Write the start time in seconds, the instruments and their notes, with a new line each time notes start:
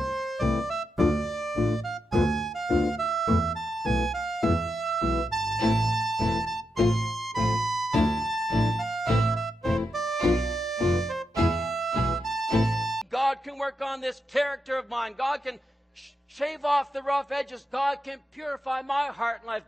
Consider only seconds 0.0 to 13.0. Already playing: bandoneon C5
0.39 double bass C2, nylon-string guitar C3 E3 A3 C4 E4, bandoneon D5
0.70 bandoneon E5
0.98 double bass D2, nylon-string guitar D3 A3 D4 F4, bandoneon D5
1.55 double bass A1, nylon-string guitar D3 A3 D4 F4
1.84 bandoneon F5
2.12 double bass D2, nylon-string guitar D3 B3 D4 F4, bandoneon G#5
2.55 bandoneon F5
2.69 double bass D2, nylon-string guitar D3 B3 D4 F4
2.99 bandoneon E5
3.27 double bass E2, nylon-string guitar E3 A3 B3 E4
3.56 bandoneon A5
3.85 double bass B1, nylon-string guitar E3 A3 B3 E4, bandoneon G#5
4.14 bandoneon F5
4.43 double bass E2, nylon-string guitar B2 E3 G#3 B3 E4, bandoneon E5
5.01 double bass B1, nylon-string guitar B2 E3 G#3 B3 E4
5.32 double bass G1, bandoneon A5
5.61 double bass A1, nylon-string guitar E3 A3 C4 E4, string section A3 C4 E4
6.19 double bass E1, nylon-string guitar E3 A3 C4 E4, string section A3 C4 E4
6.46 bandoneon A5
6.77 double bass A1, nylon-string guitar F3 A3 C4 F4, string section A3 C4 F4, bandoneon C6
7.35 double bass A1, nylon-string guitar F3 A3 C4 F4, string section A3 C4 F4, bandoneon B5
7.93 double bass D2, nylon-string guitar D3 F3 A3 D4 E4, string section F3 D4 E4, bandoneon A5
8.50 double bass A1, nylon-string guitar D3 F3 A3 D4 E4, string section F3 D4 E4
8.79 bandoneon F5
9.07 double bass A1, nylon-string guitar E3 A3 C4 E4, string section A3 C4 E4, bandoneon E5
9.36 bandoneon E5
9.64 double bass E1, nylon-string guitar E3 A3 C4 E4, string section A3 C4 E4, bandoneon C5
9.94 bandoneon D5
10.22 double bass B1, nylon-string guitar B2 D3 B3 D4 F4, string section B3 D4 F4
10.80 double bass F1, nylon-string guitar B2 D3 B3 D4 F4, string section B3 D4 F4
11.09 bandoneon C5
11.36 double bass E2, nylon-string guitar B2 E3 G#3 B3 E4, string section B3 E4 G#4, bandoneon E5
11.94 double bass B1, nylon-string guitar B2 E3 G#3 B3 E4, string section B3 E4 G#4
12.24 bandoneon A5
12.51 double bass A1, nylon-string guitar E3 A3 C4 E4, string section C4 E4 A4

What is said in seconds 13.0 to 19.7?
God can work on this character of mine. God can shave off the rough edges. God can purify my heart and life.